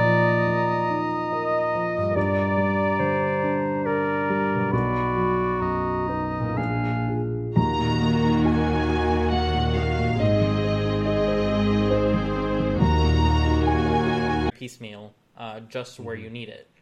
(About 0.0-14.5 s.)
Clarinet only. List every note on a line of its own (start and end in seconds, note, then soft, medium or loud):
0.00 1.01 D5 medium
1.31 2.17 D#5 medium
2.15 3.01 D5 medium
3.00 3.87 C5 medium
3.86 4.72 A#4 medium
4.73 6.10 F#4 medium
6.08 6.58 D#4 medium
6.57 7.56 D4 soft